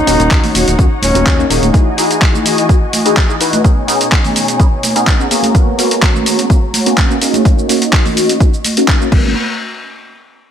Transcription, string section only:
Already playing: D#4 C#5 F#5
1.74 E3 F#4 D#5 G#5
3.64 B2 D#4 C#5 G#5
5.31 G#3 F#4 C#5 A#5
7.22 D#5 C#6
9.12 F#4 B4 C#5 A#5

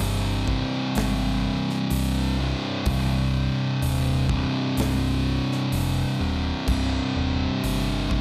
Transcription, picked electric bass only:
0.00 G1
0.96 G#1
1.91 C2
2.86 C1
3.82 D#1
4.77 C1
5.72 F1
6.20 D#1
6.68 C1
7.16 D#1
7.63 G1

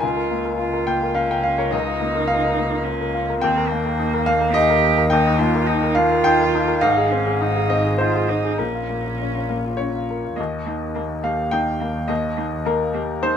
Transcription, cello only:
0.02 F4
0.59 F4
1.15 C#4
1.71 D#4
2.84 C#4
3.40 C4
3.68 A#3
4.54 G4
5.10 D#4
5.39 F4
5.67 D#4
5.96 F4
6.81 D#4
7.11 C#4
7.41 D#4
8.00 F4
8.29 D#4
8.58 C#4
10.36 A#3
10.66 A#3
10.95 A#3
11.23 A#3
11.52 A#3
11.80 A#3
12.08 A#3
12.37 A#3
12.65 A#3
12.94 A#3
13.23 A#3

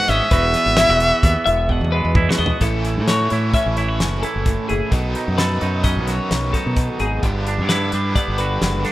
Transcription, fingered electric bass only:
0.09 G#1
0.32 E1
0.66 G#1
0.89 E1
1.23 D#2
1.47 E1
1.81 E2
2.05 E2
2.39 E2
2.61 A1
2.97 A2
3.32 A2
3.66 A1
4.01 F#1
4.36 F#1
4.71 F#1
4.92 B1
5.28 F#2
5.62 F#2
5.97 B1
6.31 B1
6.66 B2
7.00 G#1
7.23 G1
7.58 G2
7.93 G2
8.28 G1
8.62 F#1

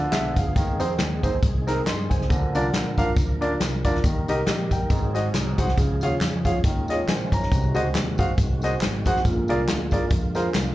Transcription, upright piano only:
Already playing: D3 F4 D5
0.12 G#4 E5
0.37 G#4 F5
0.56 D#3
0.79 C4 D#4 G#4 C5
1.23 C4 D#4 G#4 C5
1.67 C4 D#4 G#4 A#4
1.86 D#5 C6
2.10 C5 G#5
2.29 D3
2.55 D4 F4 A#4 D5
2.98 D4 F4 A#4 F5
3.41 D4 F4 A#4 D5
3.85 D4 F4 A#4 D5
4.05 D#3
4.29 D#4 G4 A#4 D#5
4.48 G4 D#5
4.72 A#4 G5
4.91 G#2
5.14 F#4 G#4 C5 D#5
5.58 F#4 G#4 C5 F#5
5.77 C#3
6.03 F4 G#4 C#5 F5
6.45 F4 G#4 C#5 F5
6.65 D#3
6.89 F4 G#4 C#5 D#5
7.09 C5 G#5
7.33 C#5 A#5
7.51 C3
7.74 F#4 G#4 C5 D#5
8.19 F#4 G#4 C5 F5
8.63 F#4 G#4 C5 D#5
9.06 F#4 G#4 C5 F#5
9.25 A#2
9.49 F4 G#4 A#4 D5
9.92 F4 G#4 A#4 D5
10.35 F4 G#4 A#4 C5

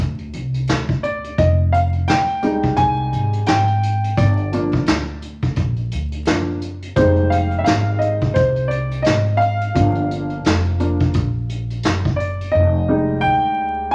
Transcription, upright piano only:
1.03 D5
1.38 D#5
1.73 F5
2.08 G5
2.43 G3 G#3 D#4
2.77 G#5
3.47 G5
4.17 D5
4.52 F3 A#3 D4
6.27 F3 A#3 D4
6.96 G3 G#3 D#4 C5
7.30 F5
7.58 E5
7.64 F5
7.99 D#5
8.34 C5
8.68 D5
9.02 D#5
9.37 F5
9.74 F3 A#3 D4
10.80 F3 A#3 D4
12.16 D5
12.52 D#5
12.88 G3 G#3 D#4
13.21 G5

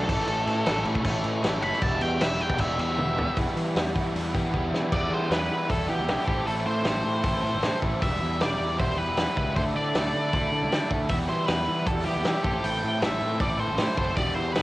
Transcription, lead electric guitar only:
0.09 A4
1.63 B5
1.83 A5
2.02 G5
2.22 E5
2.41 G5
2.61 E5
2.80 E5
4.93 D5
5.14 C5
5.32 B4
5.71 A4
5.90 G4
6.29 G4
6.47 A4
6.67 C5
8.03 E5
8.42 D5
8.80 C5
8.98 B4
9.38 B4
9.56 C5
9.76 D5
11.10 E5
11.29 C5
11.46 B4
11.87 A4
12.05 G4
12.45 G4
12.64 G5
13.03 E5
13.41 D5
13.60 C5
13.98 C5
14.16 D5
14.34 C5
14.53 B4

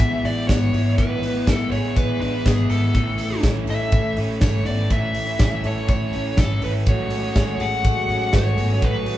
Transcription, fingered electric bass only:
0.00 A1
0.25 A1
0.50 G#1
0.74 G#1
0.99 A1
1.48 A1
1.72 A1
1.97 A1
2.21 A1
2.45 G#1
2.70 G#1
3.43 A1
3.69 A1
3.93 A1
4.18 A1
4.42 G#1
4.67 G#1
5.40 A1
5.65 A1
5.89 A1
6.15 A1
6.38 G#1
6.63 G#1
6.87 A1
7.36 A1
7.60 A1
7.85 A1
8.09 A1
8.34 G#1
8.58 G#1
8.82 A1

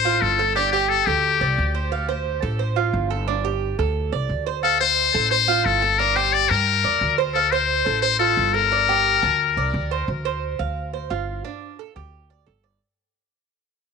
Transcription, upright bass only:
Already playing: A1
0.22 G1
1.07 D2
1.41 C2
1.58 D2
2.43 A1
2.93 G1
3.79 D2
4.12 C2
4.29 D2
5.15 A1
5.66 G1
6.50 G2
6.84 E2
7.01 D2
7.86 A1
8.37 G1
9.23 D2
9.57 C2
9.74 D2
10.08 D2
10.59 D2
11.11 G1
11.96 D2
12.47 G1

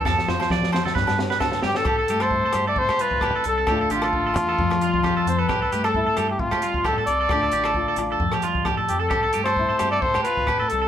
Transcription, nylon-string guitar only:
0.04 F2
0.28 F4
0.50 E2
0.73 F2
0.95 G2
1.18 G4
1.40 D3
1.63 D4
1.86 C3
2.10 A3
2.32 E4
2.54 C4
2.77 C3
3.00 G3
3.23 A4
3.46 G3
3.68 D3 A3 D4 F4
3.91 D4
4.14 D3
4.36 E3
4.59 F2 F3 G3 C4
4.82 G3
5.04 C4
5.28 C4
5.51 C3
5.73 A3
5.96 E4
6.20 C4
6.41 C3
6.64 G3
6.86 G3
7.09 A4
7.32 D3 A3 D4 F4
7.76 F4
7.97 F4
8.20 F2
8.45 G3
8.68 G4
8.90 C4
9.12 C3
9.37 A3
9.59 E4
9.82 C4
10.03 C3
10.27 muted nylon-string guitar stroke
10.49 A4
10.72 G3

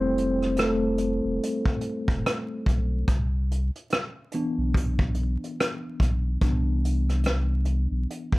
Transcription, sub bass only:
Already playing: F1
1.24 E1
2.08 E1
2.66 B1
3.08 C2
4.58 B1
6.00 B1
6.42 C2
7.91 B1

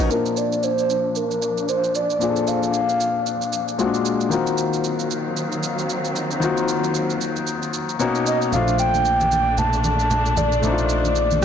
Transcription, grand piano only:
Already playing: C#4 D#4 F#4 A#4
0.09 A#2 C4 D4 F4
0.13 A5
2.19 A#2 C4 D4 F4
2.24 G#4
2.30 A4
3.78 A#2 G#3 C4 F4 F#4
3.86 D4
4.30 D#3 A#3 C4 F4
4.34 F#4
6.40 D#3 A#3 C4 F4
6.45 F#4
7.99 B2 A#3 C#4 D#4 F#4
8.51 A3 C4 D4
8.55 F4
10.61 A3 C4 D4
10.66 D#4
10.72 F4

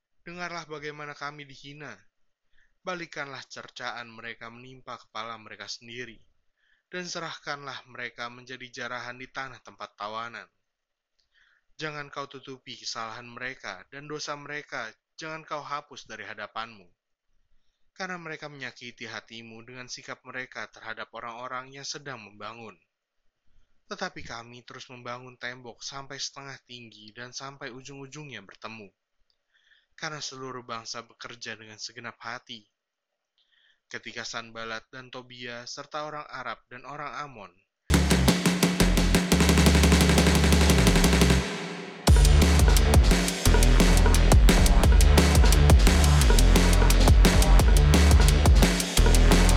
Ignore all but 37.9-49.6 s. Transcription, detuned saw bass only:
Already playing: D2
38.02 C#2
38.80 F1
39.32 D2
39.84 D2
40.18 D2
41.04 C2
42.08 D2
42.25 D2
42.77 D2
43.46 E1
44.45 D1
44.67 C1
44.83 D2
45.01 D2
45.52 D2
45.87 D2
46.39 F1
47.59 D2
47.77 D2
48.28 D2
48.97 E1

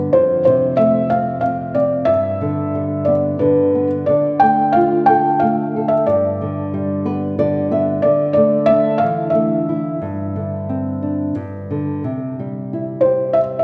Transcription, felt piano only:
0.13 C5
0.45 C5
0.77 E5
1.10 F5
1.41 F5
1.75 D5
2.05 E5
3.05 D5
3.39 B4
4.06 D5
4.40 G5
4.73 F5
5.06 G5
5.40 F5
5.88 E5
6.07 D5
8.02 D5
8.33 D5
8.66 E5
8.98 F5
9.30 E5
13.01 C5
13.33 E5
13.59 E5

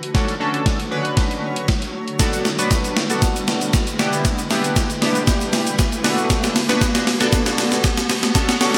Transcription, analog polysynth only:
0.14 C#4 D4 F#4 A4
0.40 C#4 D4 F#4 A4
0.91 C#4 D4 F#4 B4
2.19 B3 D4 F#4 A4
2.58 B3 D4 F#4 B4
3.10 B3 D4 F#4 A4
3.99 B3 D4 E4 G4
4.50 B3 D4 E4 G4
5.02 B3 D4 E4 G4
6.04 B3 D4 F#4 A4
6.69 B3 D4 F#4 B4
7.20 B3 D4 F#4 A4
8.35 C#4 D4 F#4 A4
8.60 C#4 D4 F#4 A4

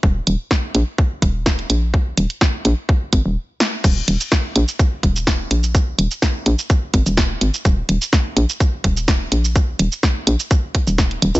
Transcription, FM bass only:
0.03 D#1
0.27 D#1
0.75 A#1
1.22 D#1
1.70 A#1
2.18 D#1
2.65 A#1
3.13 G#1
3.26 D#1
3.84 D#1
4.08 D#1
4.56 A#1
5.03 D#1
5.51 A#1
5.99 D#1
6.46 A#1
6.94 G#1
7.06 D#1
7.41 G#1
7.65 D#1
7.89 D#1
8.37 A#1
8.84 D#1
9.32 A#1
9.79 D#1
10.27 A#1
10.87 D#1
11.22 D#1
11.35 C#2

